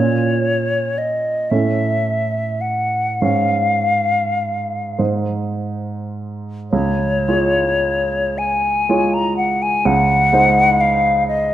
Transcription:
Already playing: A#2 C#4 F4 C#5
0.98 D#5
1.50 A2 C#4 A4 E5
2.61 F#5
3.22 G#2 C#4 C#5 F5
4.99 G#2 D#4 C5
6.71 C#2 C#5
7.28 G#3 F4 C#5
8.38 G#5
8.89 G#3 F4 C#5
9.14 A#5
9.37 F#5
9.62 G#5
9.85 C#2 F#5
10.33 G#3 D#4 C5
10.81 F5
11.28 D#5

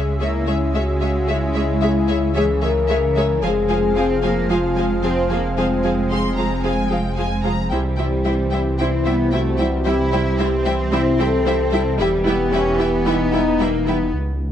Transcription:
Already playing: C#2 C#3 G#3 C#4 G#4 E5
0.20 G#3 A#3 E4 G#4 C#5 E5
0.46 G#3 G#4 C#5 E5
0.74 G#3 F#4 G#4 C#5 E5
1.01 G#3 G#4 C#5 E5
1.28 G#3 E4 G#4 C#5 E5
1.54 G#3 G#4 C#5 E5
1.81 G#3 G#4 C#5 E5
2.08 G#3 G#4 C#5 E5
2.35 E3 G#3 G#4 C#5 E5
2.62 G#3 G#4 A#4 C#5 E5
2.88 G#3 G#4 C#5 E5
3.15 G#3 G#4 C#5 E5
3.41 F1 F3 G#3 C4 G#4 C5 F5 G#5
3.69 F3 G#4 C5 F5 G#5
3.96 F3 C4 G#4 C5 F5 G#5
4.22 F3 A#3 G#4 C5 F5 G#5
4.50 F3 G#3 F4 G#4 C5 F5 G#5
4.76 F3 G#4 C5 F5 G#5
5.03 F3 C4 G#4 C5 F5 G#5
5.30 F3 A#3 G#4 C5 F5 G#5
5.57 F3 G#3 C4 G#4 C5 F5 G#5
5.83 F3 G#4 C5 F5 G#5
6.10 F3 G#4 C5 F5 C6
6.37 F3 G#4 C5 F5 A#5
6.64 F3 G#4 C5 F5 G#5
6.90 F3 G#4 C5 F5 G5
7.16 F3 G#4 C5 F5 G#5
7.44 F3 G#4 C5 F5 A#5
7.70 C2 C3 E3 G3 C4 E4 G4 C5 E5 G5
7.97 G3 E4 C5 E5 G5
8.24 G3 E4 C5 E5 G5
8.51 G3 E4 C5 E5 G5
8.78 G3 C4 E4 C5 E5 G5
9.05 G3 B3 E4 C5 E5 G5
9.31 G3 A3 E4 F#4 C5 E5 G5
9.58 G3 E4 C5 E5 G5
9.84 G3 E4 G4 C5 E5 G5
10.12 G3 E4 C5 E5 G5
10.39 G3 C4 E4 C5 E5 G5
10.65 G3 E4 C5 E5 G5
10.91 G3 E4 C5 E5 G5
11.19 G3 E4 A4 C5 E5 G5
11.46 G3 E4 C5 E5 G5
11.72 G3 E4 C5 E5 G5
11.99 E1 E3 G3 B3 E4 G4 B4 E5 G5
12.25 G3 B3 E4 B4 E5 G5
12.52 G3 C#4 E4 B4 E5 G5
12.78 G3 B3 E4 B4 E5 G5
13.06 G3 D#4 E4 B4 E5 G5
13.32 G3 E4 B4 E5 G5
13.60 G3 A#3 E4 B4 E5 G5
13.87 G3 B3 E4 B4 E5 G5
14.13 C#2

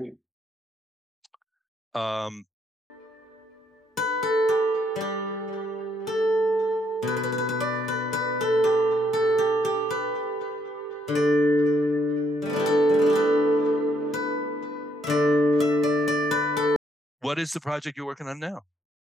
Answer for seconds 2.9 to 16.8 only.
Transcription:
Already playing: B3
3.97 B4
4.23 A4
4.49 G4
4.96 G3
5.01 G4
6.07 A4
7.03 B2
7.07 B4
7.16 B4
7.23 B4
7.32 B4
7.38 B4
7.49 B4
7.60 D5
7.88 B4
8.13 B4
8.41 A4
8.64 G4
9.13 A4
9.38 G4
9.65 G4
9.90 B4
11.08 D3
11.15 D5
12.42 G3 A3
12.50 B3 D4
12.56 E4 G4
12.66 A4
12.89 G3
12.94 A3
12.99 B3 D4
13.06 E4 G4
13.13 A4 B4
14.14 B4
15.04 D3 E5
15.10 D5
15.60 E5
15.83 D5
16.08 D5
16.31 B4
16.57 A4

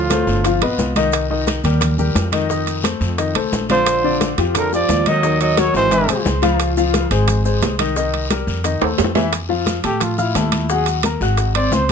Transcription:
Already playing: D2 A2 F4
0.10 A3 A4 C5, high bongo, high conga, high timbale, short guiro, maracas
0.27 G1, high bongo, short guiro, maracas
0.44 F3 F4 F5, high bongo, high conga, high timbale, long guiro, maracas
0.61 A#1 B3 B4 D#5, high bongo, high conga, high timbale
0.78 C2, high bongo, low bongo, high conga, short guiro, maracas
0.96 D#3 D#4 D#5, high bongo, high conga, high timbale, short guiro, maracas
1.12 high bongo, high conga, high timbale, long guiro, maracas
1.30 D#3 D#4 D#5, high conga
1.47 high bongo, high conga, high timbale, short guiro, maracas
1.64 D#2 G3 G4 A#4, high bongo, high conga, high timbale, short guiro, maracas
1.81 high bongo, high conga, low conga, high timbale, long guiro, maracas
1.98 G3 G4 A#4, high bongo, high conga, low conga, maracas
2.15 F2, high bongo, low bongo, high conga, high timbale, short guiro, maracas
2.32 D#3 D#4 D#5, high bongo, high conga, high timbale, short guiro, maracas
2.49 D#3 D#4 D#5, high bongo, high conga, long guiro, maracas
2.67 high conga, high timbale, maracas
2.83 A3 A4 C5, high bongo, high conga, high timbale, short guiro, maracas
3.01 F2, high bongo, short guiro, maracas
3.18 D#3 D#4 D#5, high bongo, high conga, high timbale, long guiro, maracas
3.35 C2 A3 A4 C5, high bongo, high conga, high timbale
3.52 A#1, high bongo, low bongo, high conga, short guiro, maracas
3.69 D3 F3 D4 C5 D5, high bongo, high conga, high timbale, short guiro, maracas
3.86 high bongo, high conga, high timbale, long guiro, maracas
4.04 D3 D4 D5, high conga
4.21 high bongo, high conga, high timbale, short guiro, maracas
4.38 F2 F3 F4 G4, high bongo, high conga, high timbale, short guiro, maracas
4.55 D3 A#4, high bongo, high conga, low conga, high timbale, long guiro, maracas
4.72 F3 F4 G4 D5, high bongo, high conga, maracas
4.89 D#2, high bongo, low bongo, high conga, high timbale, short guiro, maracas
5.06 D#3 F#3 D#4 D#5, high bongo, high conga, high timbale, short guiro, maracas
5.23 D#3 D#4 D#5, high bongo, high conga, long guiro, maracas
5.41 F#3 D#5, high conga, high timbale, maracas
5.57 F#3 F#4 A#4 C#5, high bongo, high conga, high timbale, short guiro, maracas
5.74 G#1 E3 C5, high bongo, short guiro, maracas
5.91 E3 E4 E5, high bongo, high conga, high timbale, long guiro, maracas
6.08 B1 G#3 G#4 C5, high bongo, high conga, high timbale, maracas
6.25 C#2, high bongo, low bongo, high conga, short guiro, maracas
6.42 F3 F4 F5, high bongo, high conga, high timbale, short guiro, maracas
6.59 high bongo, high timbale, long guiro, maracas
6.77 F3 F4 F5, high conga, maracas
6.94 high bongo, high conga, high timbale, short guiro, maracas
7.11 G#1 G#3 G#4 C5, high bongo, high conga, high timbale, short guiro, maracas
7.28 high bongo, high conga, low conga, high timbale, long guiro, maracas
7.45 G#3 G#4 C5, high bongo, high conga, maracas
7.62 C2, high bongo, low bongo, high conga, high timbale, low timbale, short guiro, maracas
7.79 D#3 D#4 D#5, high bongo, high conga, high timbale, short guiro, maracas
7.96 D#3 D#4 D#5, high bongo, long guiro, maracas
8.14 high conga, high timbale
8.30 G3 G4 A#4, high bongo, high conga, high timbale, short guiro, maracas
8.47 F2, high bongo, short guiro, maracas
8.64 D#3 D#4 D#5, high bongo, high conga, high timbale, long guiro, maracas
8.81 D#2 A3 A4 C5, high bongo, high conga, high timbale
8.98 F2, high conga, low timbale, short guiro, maracas
9.04 low bongo
9.15 E3 E4 E5, low bongo, high conga, low timbale, short guiro, maracas
9.33 high bongo, high conga, high timbale, long guiro, maracas
9.49 F3 F4 F5, high conga
9.66 high bongo, high conga, high timbale, short guiro, maracas
9.84 A2 A3 G4 A4 A5, high bongo, high conga, high timbale, short guiro, maracas
10.00 F4, high bongo, high conga, low conga, high timbale, long guiro, maracas
10.18 E4 F4 F5 F6, high bongo, high conga, low conga, maracas
10.35 D#2 A3 A4 A5, high bongo, low bongo, high conga, high timbale, short guiro, maracas
10.52 high bongo, high conga, high timbale, short guiro, maracas
10.69 F#3 F#4 G#4 F#5, high bongo, high conga, long guiro, maracas
10.86 high conga, high timbale, maracas
11.03 A#3 A#4 A#5, high bongo, high conga, high timbale, short guiro, maracas
11.21 G#1 F#4 F#5 F#6, high bongo, short guiro, maracas
11.37 high bongo, high conga, high timbale, long guiro, maracas
11.55 C4 C5 D5 C6, high bongo, high conga, high timbale
11.72 C#2 C5, high bongo, low bongo, high conga, short guiro, maracas

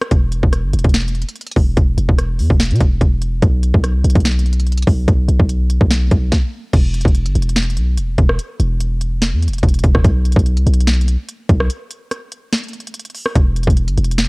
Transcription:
0.02 cross-stick, closed hi-hat
0.11 E1, kick, closed hi-hat
0.32 closed hi-hat
0.43 E1, kick
0.53 cross-stick, closed hi-hat
0.64 G1
0.73 E1, closed hi-hat
0.79 closed hi-hat
0.84 E1, kick, closed hi-hat
0.89 closed hi-hat
0.94 snare, closed hi-hat
1.01 closed hi-hat
1.08 closed hi-hat
1.15 closed hi-hat
1.22 closed hi-hat
1.29 closed hi-hat
1.36 closed hi-hat
1.41 closed hi-hat
1.47 closed hi-hat
1.51 closed hi-hat
1.56 E1, kick, open hi-hat
1.77 E1, kick, closed hi-hat
1.98 E1, closed hi-hat
2.09 E1, kick
2.18 cross-stick, closed hi-hat
2.39 E2, open hi-hat
2.50 E1, kick
2.60 snare, closed hi-hat
2.65 closed hi-hat
2.71 B2, closed hi-hat
2.75 closed hi-hat
2.80 E1, kick, closed hi-hat
3.01 E1, kick, closed hi-hat
3.22 closed hi-hat
3.42 B1, kick, closed hi-hat
3.63 closed hi-hat
3.74 B1, kick
3.84 cross-stick, closed hi-hat
3.95 C2
4.04 B1, closed hi-hat
4.10 closed hi-hat
4.15 B1, kick, closed hi-hat
4.20 closed hi-hat
4.25 snare, closed hi-hat
4.32 closed hi-hat
4.39 closed hi-hat
4.46 closed hi-hat
4.53 closed hi-hat
4.60 closed hi-hat
4.67 closed hi-hat
4.72 closed hi-hat
4.77 closed hi-hat
4.82 closed hi-hat
4.87 B1, kick, open hi-hat
5.08 B1, kick, closed hi-hat
5.28 B1, closed hi-hat
5.40 B1, kick
5.49 closed hi-hat
5.70 closed hi-hat
5.81 B1, kick
5.91 snare, closed hi-hat
6.11 B1, kick, closed hi-hat
6.32 kick, snare
6.73 E1, kick, closed hi-hat, crash
6.94 closed hi-hat
7.01 closed hi-hat
7.05 E1, kick, closed hi-hat
7.15 closed hi-hat
7.26 G1, closed hi-hat
7.35 E1, closed hi-hat
7.42 closed hi-hat
7.49 closed hi-hat
7.56 snare, closed hi-hat
7.63 closed hi-hat
7.70 closed hi-hat
7.77 B1, closed hi-hat
7.98 E1, closed hi-hat
8.18 E1, kick, closed hi-hat
8.29 cross-stick
8.39 closed hi-hat
8.60 E1, closed hi-hat
8.80 closed hi-hat
9.01 closed hi-hat
9.22 snare, closed hi-hat
9.33 E2
9.42 closed hi-hat
9.48 E1, closed hi-hat
9.53 closed hi-hat
9.58 closed hi-hat
9.63 E1, kick, closed hi-hat
9.69 closed hi-hat
9.74 closed hi-hat
9.79 closed hi-hat
9.84 E1, kick, closed hi-hat
9.95 E1, kick, cross-stick
10.04 B1, kick, closed hi-hat
10.25 closed hi-hat
10.32 closed hi-hat
10.36 B1, kick, closed hi-hat
10.46 closed hi-hat
10.57 C2, closed hi-hat
10.67 B1, closed hi-hat
10.74 closed hi-hat
10.80 closed hi-hat
10.87 snare, closed hi-hat
10.94 closed hi-hat
11.01 closed hi-hat
11.08 closed hi-hat
11.29 closed hi-hat
11.49 B1, kick, closed hi-hat
11.60 cross-stick
11.70 closed hi-hat
11.91 closed hi-hat
12.11 cross-stick, closed hi-hat
12.32 closed hi-hat
12.53 snare, closed hi-hat
12.58 closed hi-hat
12.64 closed hi-hat
12.68 closed hi-hat
12.73 closed hi-hat
12.80 closed hi-hat
12.87 closed hi-hat
12.94 closed hi-hat
12.99 closed hi-hat
13.05 closed hi-hat
13.10 closed hi-hat
13.15 open hi-hat
13.26 cross-stick
13.35 E1, kick, closed hi-hat
13.56 closed hi-hat
13.63 closed hi-hat
13.67 E1, kick, closed hi-hat
13.77 closed hi-hat
13.88 G1, closed hi-hat
13.97 E1, closed hi-hat
14.04 closed hi-hat
14.11 closed hi-hat
14.18 snare, closed hi-hat
14.25 closed hi-hat

